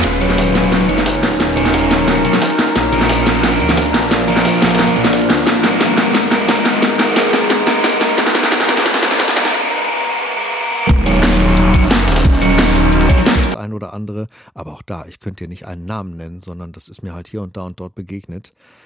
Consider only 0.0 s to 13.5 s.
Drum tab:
HH |x---x---x---x---x---x---x---x---|x---x---x---x---x---x---x---x---|x---x---x---x---x---x---x---x---|x---x---x---xxxxx---x---x---x---|
SH |----x-------x-------x-------x---|----x-------x-------x-------x---|----x-------x-------x-------x---|----x-------x-------x-----x-x---|
SD |o---o-o-o---o-o-o-o---o-o-o-o-o-|o-o-o-o-o---o---o---o-o-o-o-o-o-|o---o-o-o---o-o-o-o---o-o-o-o-o-|o-o-o-o-o---ooooo-o---o-o-o-o-o-|
BD |--------------------------------|--------------------------------|--------------------------------|--------------------------------|

HH |x---x---x---x---x---x---x---x---|x---x---x---x---x---x---x---x---|x---x---x---x---x---x---x---x---|--------------------------------|
SH |----x-------x-------x-------x---|----x-------x-------x-------x---|----x-------x-------x-------x---|--------------------------------|
SD |o---o---o---o-o-o-o-o-o-o-o-o-o-|o-o-o---o---o---o---o---o-o-o-o-|o-o-o-o-o-o-o-o-o-o-o-o-o-o-o-o-|--------------------------------|
BD |--------------------------------|--------------------------------|--------------------------------|--------------------------------|

HH |x---x---x---x---x---x---x---xxx-|x---x---x---x---x---x---x---x---|
SH |----x-------x-------x-------x---|----x-------x-------x-------x---|
SD |----o---o-----o-------o-o-o-ooo-|--o-o---o---o-----o---o-o-o-----|
BD |o-------------------o-----------|o-------------------o-----o-----|